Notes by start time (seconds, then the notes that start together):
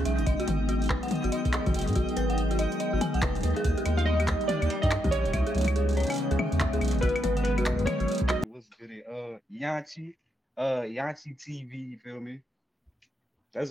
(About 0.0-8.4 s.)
Already playing: C#3 E3 G#3 B3 C#4 D#4 G5
0.05 B1 E5, closed hi-hat
0.19 G#1, closed hi-hat
0.26 G#1 D#3 F#3 G#3 G#4 D#5, kick, closed hi-hat
0.40 F#4, closed hi-hat
0.48 G#1, closed hi-hat, high tom
0.69 F#4, closed hi-hat
0.82 closed hi-hat
0.84 closed hi-hat
0.86 closed hi-hat
0.90 B4, kick, clap
1.03 F#5, closed hi-hat
1.08 closed hi-hat
1.11 closed hi-hat, high tom
1.15 closed hi-hat
1.24 G#1 F#4, closed hi-hat
1.32 D#5, closed hi-hat
1.45 B1, kick, closed hi-hat
1.53 D#5, clap, closed hi-hat
1.66 G#1 F#4, kick, closed hi-hat, high tom
1.74 F#1, closed hi-hat
1.79 closed hi-hat
1.81 closed hi-hat
1.87 G#2, closed hi-hat
1.93 G#1, kick, closed hi-hat
1.95 F#4, closed hi-hat
2.09 closed hi-hat
2.17 G#1 B4, closed hi-hat
2.30 F#5, closed hi-hat
2.38 closed hi-hat
2.51 F#4, closed hi-hat
2.59 D#5, closed hi-hat
2.72 closed hi-hat
2.80 D#5, closed hi-hat
2.93 G#1 F#4
3.01 G#5, closed hi-hat, high tom
3.14 B1 F#5, closed hi-hat
3.22 F#1 B4, kick, clap, closed hi-hat
3.35 D#1, closed hi-hat
3.41 B4, closed hi-hat
3.43 D#2, closed hi-hat
3.48 closed hi-hat
3.50 closed hi-hat
3.56 G#4, closed hi-hat
3.64 D#2 G3 A#3 G4, kick, closed hi-hat
3.78 G4, closed hi-hat
3.86 D#2 D#5, closed hi-hat, claves
3.97 F5, closed hi-hat
4.05 D#5
4.20 G4, closed hi-hat, claves
4.28 kick, clap, closed hi-hat
4.41 closed hi-hat
4.48 G4 D5, closed hi-hat, high tom
4.62 D#2, closed hi-hat, claves
4.70 D5, closed hi-hat
4.82 G2 D#5 G5, kick, closed hi-hat
4.91 clap, closed hi-hat, claves
5.04 D#2 G4, kick, closed hi-hat, high tom
5.11 A#1 C#5 D#5, closed hi-hat
5.25 D#1, closed hi-hat
5.33 C#2 C#3 E3 G#3 B3 C#4 E5, kick, closed hi-hat, claves
5.47 G#4, closed hi-hat
5.55 C#2, closed hi-hat, high tom
5.58 closed hi-hat, high tom
5.61 closed hi-hat, high tom
5.64 closed hi-hat, high tom
5.68 closed hi-hat, claves
5.76 G#4, closed hi-hat
5.89 closed hi-hat
5.91 closed hi-hat
5.93 closed hi-hat
5.95 C#5, closed hi-hat
5.97 closed hi-hat
6.00 closed hi-hat
6.03 closed hi-hat
6.07 G#5, closed hi-hat
6.10 closed hi-hat, claves
6.12 closed hi-hat
6.14 closed hi-hat
6.16 closed hi-hat
6.18 closed hi-hat
6.31 C#2 G#4, closed hi-hat
6.39 E5, high tom, claves
6.52 E2, closed hi-hat
6.60 E5, kick, clap, closed hi-hat
6.73 C#2 G#4, closed hi-hat
6.81 B1, closed hi-hat, claves
6.85 closed hi-hat
6.88 closed hi-hat
6.91 closed hi-hat
6.94 G#1, closed hi-hat
6.99 G#1 F#4 B4, kick, closed hi-hat
7.03 D#3 F#3 G#4, closed hi-hat
7.09 closed hi-hat
7.16 closed hi-hat, claves
7.24 G#1 B4, closed hi-hat, high tom
7.37 F#5, closed hi-hat
7.43 B4, closed hi-hat
7.58 F#4, closed hi-hat, claves
7.66 D#5, kick, clap, closed hi-hat
7.69 kick
7.72 kick
7.76 kick
7.79 kick, closed hi-hat
7.81 kick
7.83 kick
7.85 C#5 D#5, kick, closed hi-hat, high tom, claves
8.00 G#1 F#4, closed hi-hat
8.08 closed hi-hat
8.12 closed hi-hat
8.15 closed hi-hat
8.18 B1, kick, closed hi-hat
8.28 F#4 D#5, clap, closed hi-hat, claves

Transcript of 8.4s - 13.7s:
What's goody? Uh, Yanchi, uh, Yanchi TV. You feel me? That's